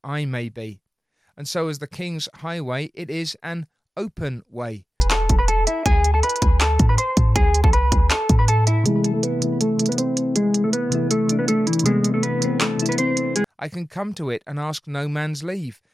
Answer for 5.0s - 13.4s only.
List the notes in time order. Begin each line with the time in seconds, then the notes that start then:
Already playing: E1
5.01 closed hi-hat
5.11 A4 A5, clap, closed hi-hat
5.29 E1, kick, closed hi-hat
5.39 B4 B5
5.48 A4 A5, closed hi-hat
5.67 E4 E5, closed hi-hat
5.86 D2 G#4 G#5, kick, closed hi-hat
6.04 closed hi-hat
6.14 A4 A5
6.23 B4 B5, closed hi-hat
6.29 closed hi-hat
6.36 closed hi-hat
6.42 D2, kick, closed hi-hat
6.61 A4 A5, clap, closed hi-hat
6.79 A2, kick, closed hi-hat
6.89 B4 B5
6.98 C5 C6, closed hi-hat
7.17 A2, kick, closed hi-hat
7.36 D2 G#4 G#5, kick, closed hi-hat
7.54 closed hi-hat
7.64 C2 A4 A5, kick
7.73 B4 B5, closed hi-hat
7.92 D2, kick, closed hi-hat
8.10 A4 A5, clap, closed hi-hat
8.29 A2, kick, closed hi-hat
8.39 B4 B5
8.48 A4 A5, closed hi-hat
8.67 E4 E5, closed hi-hat
8.83 C3 E3 G#3 A3 G#4, closed hi-hat
8.89 E4
9.04 closed hi-hat
9.14 A3 A4
9.23 B3 B4, closed hi-hat
9.39 C3 E3 A3, closed hi-hat
9.45 E4
9.61 A3 A4, closed hi-hat
9.77 C3 E3 A3, closed hi-hat
9.82 E4, closed hi-hat
9.89 B3 B4, closed hi-hat
9.98 C4 C5, closed hi-hat
10.17 closed hi-hat
10.36 G#3 G#4, closed hi-hat
10.54 closed hi-hat
10.64 A3 A4
10.73 B3 B4, closed hi-hat
10.89 C3 E3 A3, closed hi-hat
10.95 E4
11.11 A3 A4, closed hi-hat
11.26 C3 E3 A3, closed hi-hat
11.32 D4
11.39 B3 B4
11.48 A3 A4, closed hi-hat
11.67 E3 E4, closed hi-hat
11.73 closed hi-hat
11.79 C3, closed hi-hat
11.85 E3 G#3 A3 B3 G#4, closed hi-hat
12.04 closed hi-hat
12.14 A3 A4
12.23 B3 B4, closed hi-hat
12.39 C3 E3 A3, closed hi-hat
12.44 C4
12.61 A3 A4, clap, closed hi-hat
12.77 C3 E3 A3, closed hi-hat
12.82 E4, closed hi-hat
12.89 B3 B4, closed hi-hat
12.98 C4 C5, closed hi-hat
13.17 closed hi-hat
13.36 G#3 G#4, closed hi-hat